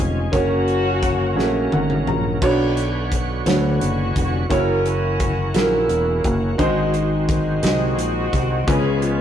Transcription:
Already playing: F1 C#3 F3 G#3 C#4 F4 G#4 C#5
0.32 F#1 F#3 A#3 C#4 F#4 G#4 C#5, kick, closed hi-hat
0.40 A#4
0.68 closed hi-hat
1.03 kick, closed hi-hat
1.36 A#1 A3 C#4 F#4 G#4, snare
1.42 A#3
1.72 G#1 F#5, high tom
1.90 mid tom
2.07 A#1 A#5, mid tom
2.41 B1 B2 D3 B3 D4 F#4 C#5, kick, crash
2.77 closed hi-hat
3.12 kick, closed hi-hat
3.46 D2 D3 B3 C#4 D4 F#4 C#5, snare, closed hi-hat
3.81 F#1, closed hi-hat
4.16 F1, kick, closed hi-hat
4.49 F#1 E3 A#3 C#4 E4 F#4 A#4 C#5, kick, closed hi-hat
4.57 F#4
4.86 F#4, closed hi-hat
5.20 F#4, kick, closed hi-hat
5.54 A#1 A#3 C#4 E4 F#4 G#4, snare, closed hi-hat
5.62 A#4
5.89 E1, closed hi-hat
6.24 F#1, kick, closed hi-hat
6.58 G#1 G#2 D#3 G#3 C4 D#4 F#4 C5, kick, closed hi-hat
6.94 closed hi-hat
7.29 kick, closed hi-hat
7.63 C2 G#3 C4 D#4 F#4 D#5, snare, closed hi-hat
7.97 A#1, closed hi-hat
8.33 C2, kick, closed hi-hat
8.67 C#2 C#3 F3 G#3 B3 C#4 F4 G4 G#4 B4, kick, closed hi-hat
8.74 G#4
9.02 F4, closed hi-hat

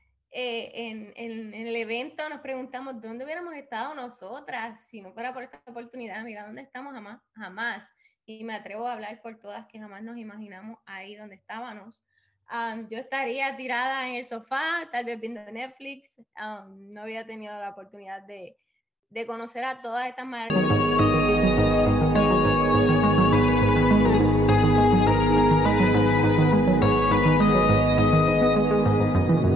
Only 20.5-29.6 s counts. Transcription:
Already playing: G#1 D#3 B3 G#4 C#5
20.56 F#3
20.70 G#2
20.99 G#2 D#5
21.14 D#3
21.29 G#3
21.43 F#3
21.58 G#2
21.87 G#2
22.01 D#3
22.16 G#3 C#5
22.30 F#3
22.45 G#2
22.74 G#2
22.89 D#3
23.03 G#3
23.18 F#3
23.32 G#2 B4
23.61 G#2
23.76 D#3
23.91 G#3
24.05 F#3
24.20 G#2
24.49 G#2 G#4
24.63 D#3
24.78 G#3
24.93 F#3
25.07 G#2 A#4
25.36 G#2
25.51 D#3
25.65 G#3 B4
25.80 F#3
25.94 G#2
26.23 G#2
26.38 D#3
26.53 G#3
26.67 F#3
26.82 G#2 C#5
27.11 G#2 B4
27.25 D#3
27.40 G#3 D#5
27.55 F#3
27.69 G#2
27.98 G#2 D#5
28.13 D#3
28.27 G#2
28.42 B3
28.56 G#3
28.71 G#3
28.85 G#2
29.00 G#2
29.15 F#1 F#2 A#2 C#3 F#4
29.29 E3
29.44 F#2

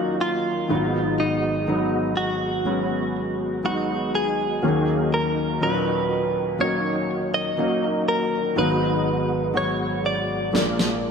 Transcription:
Already playing: D#2 D#3 F#3 A#3 C#4 D#4 F4 F#4
0.21 F4
0.69 G#1 G#2 F#3 G#3 B3 D#4
1.20 D#4
1.67 F#3 G#3 B3 D#4
2.17 F#4
2.65 F#3 G#3 B3 C#4
3.64 F#3 G#3 B3 D#4 F#4
4.15 G#4
4.62 D#2 D#3 F#3 A#3 C#4 D#4
5.14 A#4
5.61 A#2 F#3 C#4 D#4 B4
6.59 F#3 A#3 C#4 D#4 C#5
7.34 D#5
7.57 F#3 A#3 C#4 D#4
8.08 A#4
8.56 G#1 G#2 F#3 G#3 B3 D#4 B4
9.54 F#3 G#3 B3 F#4 C#5
10.06 D5
10.53 A#1 A#2 F3 G#3 A#3 D4, snare
10.79 snare

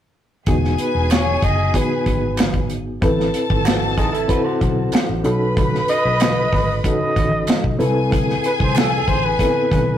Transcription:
0.46 E1 B3 D#4 F#4 G#4 G#5, kick, closed hi-hat
0.65 snare
0.78 B4, closed hi-hat
0.95 E1
1.11 C#5, snare, clap, closed hi-hat
1.42 F#1 D#5, kick, closed hi-hat
1.73 B3 D#4 F#4 G#4 B4, kick, closed hi-hat
2.06 G#1, kick, closed hi-hat
2.37 snare, clap, closed hi-hat
2.54 kick, closed hi-hat
2.70 closed hi-hat
3.01 A1 C4 E4 A4 B4 A5, kick, closed hi-hat
3.20 snare
3.34 closed hi-hat
3.50 G#1, kick
3.65 C4 F#4, snare, clap, closed hi-hat
3.97 A1 D#4 G#4, kick, snare, closed hi-hat
4.12 E4 A4, closed hi-hat
4.28 C4 E4 F#4 A4 B4 C5, kick, closed hi-hat
4.44 F#4 C5
4.61 B1, kick, closed hi-hat
4.92 snare, clap, closed hi-hat
5.09 A1
5.24 B1 C#4 D#4 F#4 A4 B4 B5, closed hi-hat
5.57 kick, closed hi-hat, muted conga
5.75 snare
5.88 D#5, closed hi-hat
6.05 B1
6.20 snare, clap, closed hi-hat, high conga
6.53 G#1, kick, snare, open hi-hat, muted conga
6.84 C#4 D#4 F#4 A4 D#5, kick, closed hi-hat, muted conga
7.01 muted fingered electric bass stroke
7.16 A1, kick, closed hi-hat, low conga
7.47 snare, clap, closed hi-hat, high conga
7.64 B1, kick
7.78 C2 C4 E4 G#4 A4 B4 G#5, closed hi-hat, high conga
8.11 kick, closed hi-hat, muted conga
8.30 snare
8.44 B4, closed hi-hat
8.60 C2 C5, kick
8.76 A4, snare, clap, closed hi-hat, high conga
8.94 A4
9.08 A1 C5, kick, closed hi-hat
9.25 B4
9.38 B3 E4 A4 B4, kick, closed hi-hat, muted conga
9.45 C4
9.71 B1, kick, closed hi-hat, low conga

